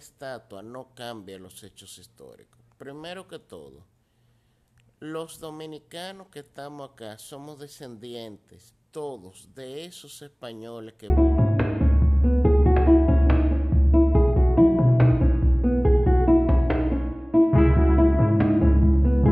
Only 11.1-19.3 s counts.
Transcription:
11.10 11.36 C#2 loud
11.17 11.34 E4 medium
11.17 cajon slap soft
11.38 11.79 G#2 loud
11.38 11.55 C#4 medium
11.38 cajon slap soft
11.59 11.76 D#4 medium
11.59 cajon slap loud
11.80 12.01 C#2 loud
11.80 12.20 C#4 medium
12.02 12.43 C#2 loud
12.02 cajon slap soft
12.13 cajon slap soft
12.23 12.40 B3 medium
12.23 cajon slap soft
12.45 12.65 C#2 loud
12.45 12.62 G#4 loud
12.45 cajon slap soft
12.66 13.07 C#2 loud
12.66 12.83 F#4 medium
12.66 cajon slap soft
12.71 cajon slap soft
12.76 cajon slap loud
12.82 cajon slap soft
12.87 13.04 E4 medium
13.08 13.70 C#2 loud
13.08 13.25 C#4 medium
13.08 cajon slap soft
13.29 13.46 D#4 medium
13.29 cajon slap loud
13.51 13.91 C#4 medium
13.72 14.13 C#2 loud
13.72 cajon slap soft
13.94 14.10 E4 medium
13.94 cajon slap soft
14.15 14.35 B1 loud
14.15 14.32 G#4 medium
14.15 cajon slap medium
14.36 14.59 B1 loud
14.36 14.53 F#4 medium
14.36 cajon slap soft
14.43 cajon slap soft
14.50 cajon slap soft
14.57 14.78 F#3 loud
14.57 14.74 E4 loud
14.57 cajon slap soft
14.79 15.12 B2 loud
14.79 14.96 C#4 medium
14.79 cajon slap soft
15.00 15.17 D#4 medium
15.00 cajon slap loud
15.11 15.21 A1 loud
15.21 15.42 B1 loud
15.21 15.61 C#4 medium
15.42 15.83 B1 loud
15.42 cajon slap soft
15.53 cajon slap soft
15.64 15.81 B3 medium
15.64 cajon slap soft
15.85 16.05 B1 loud
15.85 16.02 G#4 loud
15.85 cajon slap soft
16.06 16.47 B1 loud
16.06 16.23 F#4 medium
16.06 cajon slap soft
16.13 cajon slap soft
16.20 cajon slap soft
16.27 16.44 E4 medium
16.27 cajon slap soft
16.49 17.10 B1 loud
16.49 16.66 C#4 medium
16.49 cajon slap medium
16.59 cajon slap soft
16.70 16.87 D#4 medium
16.70 cajon slap loud
16.91 17.31 C#4 medium
17.34 17.51 E4 medium
17.53 17.76 C#2 loud
17.53 18.03 C#3 loud
17.53 18.04 G#3 medium
17.53 17.72 G#4 medium
17.53 cajon slap soft
17.58 18.06 E4 loud
17.76 18.17 C#2 loud
17.76 17.93 F#4 medium
17.76 cajon slap soft
17.84 cajon slap soft
17.91 cajon slap soft
17.98 18.15 E4 medium
17.98 cajon slap soft
18.17 18.60 G#2 loud
18.17 18.51 C#3 medium
18.17 18.52 G#3 medium
18.17 18.36 C#4 medium
18.17 cajon slap soft
18.21 18.53 E4 medium
18.40 18.57 D#4 medium
18.40 cajon slap loud
18.59 18.82 C#2 loud
18.59 19.10 C#3 medium
18.59 19.11 G#3 medium
18.59 19.01 C#4 medium
18.64 19.12 E4 medium
18.83 19.24 C#2 loud
18.83 cajon slap soft
18.94 cajon slap soft
19.04 19.21 B3 medium
19.04 cajon slap soft
19.23 19.31 C#2 loud
19.23 19.31 C#3 loud
19.23 19.31 G#3 medium
19.23 19.31 G#4 loud
19.23 cajon slap soft
19.28 19.31 E4 loud

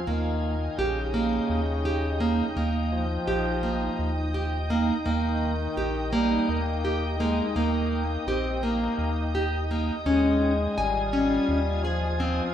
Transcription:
0.07 0.69 D#2 medium
0.07 0.80 D#3 medium
0.07 0.53 A#3 medium
0.07 10.02 D#4 medium
0.07 12.53 D#5 medium
0.07 10.02 G5 medium
0.78 1.40 A#1 medium
0.78 2.75 C#3 medium
0.78 1.02 G4 medium
1.14 1.60 A#3 medium
1.50 2.42 D#2 medium
1.85 2.08 G4 medium
2.20 2.44 A#3 medium
2.56 3.18 D#2 medium
2.56 3.03 A#3 medium
2.92 4.75 F3 medium
3.28 3.89 A#1 medium
3.28 3.51 G4 medium
3.63 4.09 A#3 medium
3.99 4.91 D#2 loud
4.34 4.57 G4 medium
4.70 4.93 A#3 medium
5.06 5.68 D#2 medium
5.06 6.14 D#3 medium
5.06 5.52 A#3 medium
5.77 6.39 A#1 medium
5.77 6.00 G4 medium
6.13 6.51 G3 medium
6.13 6.59 A#3 medium
6.49 7.41 D#2 medium
6.49 7.19 A#3 medium
6.85 7.08 G4 medium
7.19 7.57 G#3 medium
7.19 7.43 A#3 medium
7.55 8.17 D#2 medium
7.55 8.29 A#3 medium
7.55 8.02 A#3 medium
8.27 8.89 A#1 medium
8.27 8.65 C4 medium
8.27 8.51 G4 medium
8.63 9.09 A#3 medium
8.63 9.70 A#3 medium
8.98 9.91 D#2 medium
9.35 9.58 G4 medium
9.71 9.94 A#3 medium
10.06 10.67 D#2 medium
10.06 10.79 G#3 medium
10.06 10.52 C#4 medium
10.06 12.53 F4 medium
10.06 12.53 G#5 medium
10.78 11.39 G#1 medium
10.78 11.87 G3 medium
10.78 11.01 G#5 medium
11.13 11.59 C#4 medium
11.49 12.41 D#2 medium
11.85 12.53 F3 loud
11.85 12.08 G#4 medium
12.20 12.43 C4 medium

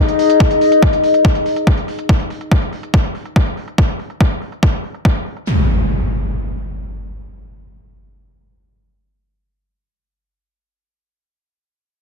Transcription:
0.00 2.09 D#4 medium
0.00 2.09 G#4 medium
0.00 2.09 D#5 medium
0.09 closed hi-hat medium
0.19 open hi-hat loud
0.30 closed hi-hat medium
0.40 kick loud
0.40 closed hi-hat medium
0.51 closed hi-hat medium
0.61 open hi-hat loud
0.72 closed hi-hat medium
0.83 kick loud
0.93 closed hi-hat medium
1.04 open hi-hat loud
1.14 closed hi-hat medium
1.25 kick loud
1.35 closed hi-hat medium
1.46 open hi-hat loud
1.56 closed hi-hat medium
1.67 kick loud
1.67 closed hi-hat medium
1.78 closed hi-hat medium
1.88 open hi-hat loud
1.99 closed hi-hat medium
2.09 kick loud
2.20 closed hi-hat medium
2.30 open hi-hat loud
2.41 closed hi-hat medium
2.52 kick loud
2.62 closed hi-hat medium
2.73 open hi-hat loud
2.83 closed hi-hat medium
2.94 kick loud
3.04 closed hi-hat medium
3.15 open hi-hat loud
3.25 closed hi-hat medium
3.36 kick loud
3.47 closed hi-hat medium
3.57 open hi-hat loud
3.68 closed hi-hat medium
3.78 kick loud
3.89 closed hi-hat medium
3.99 open hi-hat loud
4.10 closed hi-hat medium
4.21 kick loud
4.31 closed hi-hat medium
4.42 open hi-hat loud
4.52 closed hi-hat medium
4.63 kick loud
4.73 closed hi-hat medium
4.84 open hi-hat loud
4.94 closed hi-hat medium
5.05 kick loud
5.16 closed hi-hat medium
5.26 open hi-hat loud
5.37 closed hi-hat medium
5.47 impact medium

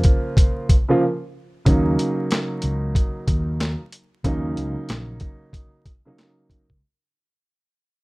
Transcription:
0.00 0.71 C#3 loud
0.00 0.72 F3 medium
0.00 0.72 A#3 medium
0.00 0.73 F4 loud
0.00 closed hi-hat medium
0.05 kick loud
0.37 kick loud
0.37 closed hi-hat loud
0.69 kick medium
0.69 closed hi-hat medium
0.88 1.01 C#3 medium
0.88 1.01 F3 medium
0.88 1.02 A#3 medium
0.88 1.02 F4 loud
1.65 1.95 D#2 loud
1.65 3.77 C#3 loud
1.65 3.77 F#3 medium
1.65 3.78 A#3 medium
1.65 3.78 D#4 loud
1.65 kick loud
1.65 closed hi-hat medium
1.99 closed hi-hat medium
2.31 snare loud
2.31 clap medium
2.31 closed hi-hat medium
2.62 2.92 C#2 medium
2.62 closed hi-hat medium
2.95 kick medium
2.95 closed hi-hat loud
3.27 3.75 D#2 medium
3.27 kick medium
3.27 closed hi-hat medium
3.60 snare loud
3.60 clap medium
3.60 closed hi-hat medium
3.92 closed hi-hat medium
4.24 4.53 D#2 loud
4.24 5.88 C#3 loud
4.24 5.88 F#3 medium
4.24 5.89 A#3 medium
4.24 5.89 D#4 loud
4.24 kick loud
4.24 closed hi-hat medium
4.57 4.75 C#2 medium
4.57 closed hi-hat medium
4.89 5.18 A#1 medium
4.89 snare loud
4.89 clap medium
4.89 closed hi-hat medium
5.20 kick medium
5.20 closed hi-hat medium
5.53 kick medium
5.53 closed hi-hat loud
5.86 kick medium
5.86 closed hi-hat medium
6.05 6.64 C#3 medium
6.05 6.64 F#3 medium
6.05 6.64 A#3 medium
6.05 6.65 D#4 medium
6.18 snare loud
6.18 clap medium
6.18 closed hi-hat medium
6.50 kick medium
6.50 closed hi-hat medium
6.70 6.81 C#2 medium
6.70 kick medium

